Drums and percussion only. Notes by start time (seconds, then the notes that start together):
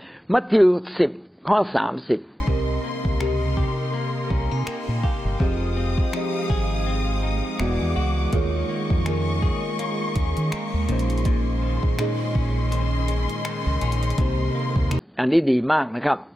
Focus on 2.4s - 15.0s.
2.47 kick
3.05 kick
3.20 finger snap
3.57 kick
4.30 kick
4.67 finger snap
5.03 kick
5.40 kick
5.98 kick
6.13 finger snap
6.50 kick
7.60 finger snap
8.33 kick, closed hi-hat
8.90 kick
9.06 finger snap, closed hi-hat
9.42 kick
9.79 closed hi-hat
10.16 kick, closed hi-hat
10.37 closed hi-hat
10.52 finger snap, closed hi-hat
10.89 closed hi-hat
10.99 closed hi-hat
11.10 closed hi-hat
11.18 closed hi-hat
11.25 kick, closed hi-hat
11.83 kick
11.99 finger snap, closed hi-hat
12.35 kick
12.72 closed hi-hat
13.08 closed hi-hat
13.29 closed hi-hat
13.45 finger snap, closed hi-hat
13.81 closed hi-hat
13.92 closed hi-hat
14.03 closed hi-hat
14.10 closed hi-hat
14.18 kick, closed hi-hat
14.76 kick
14.91 finger snap, closed hi-hat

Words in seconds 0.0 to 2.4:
มัทธิวสิบข้อสามสิบ